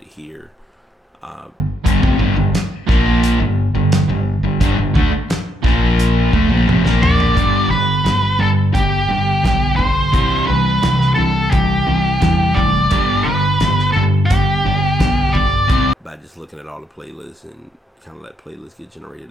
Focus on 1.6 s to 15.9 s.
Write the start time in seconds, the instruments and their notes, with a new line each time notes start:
1.85 fretless electric bass G1, distorted electric guitar G2 D3, kick, closed hi-hat
2.02 fretless electric bass F1, distorted electric guitar F2 C3, kick
2.19 fretless electric bass G1, distorted electric guitar G2 D3
2.36 fretless electric bass G1, distorted electric guitar G2 D3
2.53 muted overdriven electric guitar stroke, muted fretless electric bass stroke, muted distorted electric guitar stroke, snare, closed hi-hat
2.88 fretless electric bass A#1, distorted electric guitar A#2 F3 A#3, kick, snare
3.23 closed hi-hat
3.40 fretless electric bass G1, distorted electric guitar G2 D3
3.74 fretless electric bass G1, distorted electric guitar G2 D3
3.92 snare, closed hi-hat
4.09 fretless electric bass G1, distorted electric guitar G2 D3
4.43 fretless electric bass G1, distorted electric guitar G2 D3
4.60 fretless electric bass G1, distorted electric guitar G2 D3, kick, closed hi-hat
4.78 fretless electric bass G1, distorted electric guitar G2 D3
4.95 fretless electric bass D2, distorted electric guitar D3 A3, kick
5.12 muted fretless electric bass stroke, muted overdriven electric guitar stroke, muted distorted electric guitar stroke
5.30 muted fretless electric bass stroke, muted overdriven electric guitar stroke, muted distorted electric guitar stroke, snare, closed hi-hat
5.64 fretless electric bass A#1, distorted electric guitar A#2 F3 A#3, kick, snare
5.99 closed hi-hat
6.32 fretless electric bass D2, distorted electric guitar D3 A3, kick
6.49 fretless electric bass A#1, distorted electric guitar A#2 F3
6.67 fretless electric bass F1, distorted electric guitar F2 C3, high tom
6.85 fretless electric bass A#1, distorted electric guitar A#2 F3 A#3, snare
7.02 lead electric guitar D5, mid tom
7.20 floor tom
7.36 fretless electric bass G1, distorted electric guitar G2 D3 G3, kick, closed hi-hat
7.70 fretless electric bass G1, distorted electric guitar G2 D3, lead electric guitar B4
8.04 fretless electric bass G1, distorted electric guitar G2 D3, snare, closed hi-hat
8.39 fretless electric bass G2, distorted electric guitar G2 D3, lead electric guitar A4
8.72 fretless electric bass G1, distorted electric guitar G2 D3, lead electric guitar G4, kick, closed hi-hat
9.09 fretless electric bass G1, distorted electric guitar G2 D3
9.43 fretless electric bass B1, distorted electric guitar G2 D3, kick, snare, closed hi-hat
9.76 distorted electric guitar G2 D3, lead electric guitar C5, kick
10.12 fretless electric bass C2, distorted electric guitar C3 G3 C4, overdriven electric guitar E3, kick, closed hi-hat
10.47 fretless electric bass C2, distorted electric guitar C3 G3, overdriven electric guitar E3, lead electric guitar B4
10.82 fretless electric bass C2, distorted electric guitar C3 G3, overdriven electric guitar E3, snare, closed hi-hat
11.01 snare
11.14 distorted electric guitar C3 G3, overdriven electric guitar E3, lead electric guitar A4
11.19 fretless electric bass C2
11.50 fretless electric bass C2, distorted electric guitar C3 G3, overdriven electric guitar E3, lead electric guitar G4, kick, closed hi-hat
11.87 fretless electric bass C2, distorted electric guitar C3 G3, overdriven electric guitar E3
12.21 fretless electric bass E2, distorted electric guitar C3 G3, overdriven electric guitar E3, kick, snare, closed hi-hat
12.55 fretless electric bass F1, distorted electric guitar C3 G3, overdriven electric guitar E3, lead electric guitar D5, kick
12.90 fretless electric bass G1, distorted electric guitar G2 D3 G3, kick, closed hi-hat
13.23 fretless electric bass G1, distorted electric guitar G2 D3, lead electric guitar B4
13.60 fretless electric bass G1, distorted electric guitar G2 D3, snare, closed hi-hat
13.79 snare
13.92 distorted electric guitar G2 D3, fretless electric bass G2, lead electric guitar A4
14.26 lead electric guitar G4
14.30 fretless electric bass G1, distorted electric guitar G2 D3, kick, closed hi-hat
14.65 fretless electric bass G1, distorted electric guitar G2 D3
14.99 fretless electric bass B1, distorted electric guitar G2 D3, kick, snare, closed hi-hat
15.33 distorted electric guitar G2 D3, lead electric guitar D5, kick
15.68 fretless electric bass C2, distorted electric guitar C3 G3 C4, kick, closed hi-hat